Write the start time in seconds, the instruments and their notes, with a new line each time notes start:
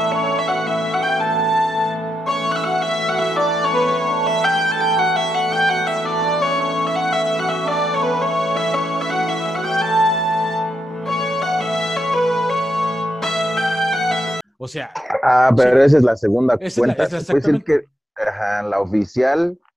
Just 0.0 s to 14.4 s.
Already playing: hurdy-gurdy A2 E3 E5, hammered dulcimer B3 D4 E4 F#4
0.12 hammered dulcimer C#4, hurdy-gurdy C#5
0.39 hurdy-gurdy E5
0.48 hammered dulcimer F#4, hurdy-gurdy F#5
0.66 hammered dulcimer E4, hurdy-gurdy E5
0.92 hammered dulcimer F#4, hurdy-gurdy F#5
1.01 hammered dulcimer G4, hurdy-gurdy G5
1.19 hammered dulcimer A4, hurdy-gurdy A5
2.26 hurdy-gurdy A2 E3 C#5, hammered dulcimer C#4
2.52 hammered dulcimer E4, hurdy-gurdy E5 F#5
2.64 hammered dulcimer F#4, hurdy-gurdy F#5
2.82 hammered dulcimer E4, hurdy-gurdy E5
3.08 hammered dulcimer F#4, hurdy-gurdy F#5
3.18 hammered dulcimer E4, hurdy-gurdy E5
3.35 hammered dulcimer D4, hurdy-gurdy D5
3.63 hammered dulcimer C#4, hurdy-gurdy C#5
3.72 hammered dulcimer B3, hurdy-gurdy B4
3.76 hurdy-gurdy C#5
3.81 hammered dulcimer B3, hurdy-gurdy B4
3.89 hammered dulcimer C#4, hurdy-gurdy C#5
4.07 hammered dulcimer D4
4.27 hurdy-gurdy E5
4.43 hammered dulcimer G4, hurdy-gurdy G5
4.69 hammered dulcimer A4, hurdy-gurdy A5
4.79 hammered dulcimer G4, hurdy-gurdy G5
4.96 hammered dulcimer F#4, hurdy-gurdy F#5
5.16 hurdy-gurdy E5
5.34 hurdy-gurdy F#5
5.50 hammered dulcimer G4, hurdy-gurdy G5
5.68 hammered dulcimer F#4, hurdy-gurdy F#5
5.86 hammered dulcimer E4, hurdy-gurdy E5
5.96 hurdy-gurdy E5
6.04 hammered dulcimer D4, hurdy-gurdy D5
6.21 hammered dulcimer D4
6.40 hammered dulcimer C#4, hurdy-gurdy C#5
6.56 hurdy-gurdy A2 E3 C#5, hammered dulcimer C#4
6.84 hammered dulcimer E4, hurdy-gurdy E5
6.96 hurdy-gurdy F#5
7.11 hammered dulcimer E4, hurdy-gurdy E5
7.39 hammered dulcimer F#4, hurdy-gurdy F#5
7.49 hurdy-gurdy E5
7.65 hammered dulcimer D4, hurdy-gurdy D5
7.92 hammered dulcimer C#4, hurdy-gurdy C#5
8.01 hammered dulcimer B3, hurdy-gurdy B4
8.19 hammered dulcimer C#4, hurdy-gurdy C#5
8.55 hammered dulcimer E4, hurdy-gurdy E5
8.73 hammered dulcimer C#4, hurdy-gurdy C#5
9.00 hammered dulcimer E4, hurdy-gurdy E5
9.09 hammered dulcimer F#4, hurdy-gurdy F#5
9.27 hammered dulcimer E4, hurdy-gurdy E5
9.54 hammered dulcimer F#4, hurdy-gurdy F#5
9.63 hammered dulcimer G4, hurdy-gurdy G5
9.81 hammered dulcimer A4, hurdy-gurdy A5
10.86 hurdy-gurdy A2 E3
11.07 hurdy-gurdy C#5
11.42 hurdy-gurdy F#5
11.60 hurdy-gurdy E5
11.96 hurdy-gurdy C#5
12.14 hurdy-gurdy B4
12.50 hurdy-gurdy C#5
13.22 hurdy-gurdy E5
13.57 hurdy-gurdy G5
13.93 hurdy-gurdy F#5
14.11 hurdy-gurdy E5
14.28 hurdy-gurdy E5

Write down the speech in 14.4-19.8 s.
O sea. Ah, pero esa es la segunda cuenta. Es decir que ajá, la oficial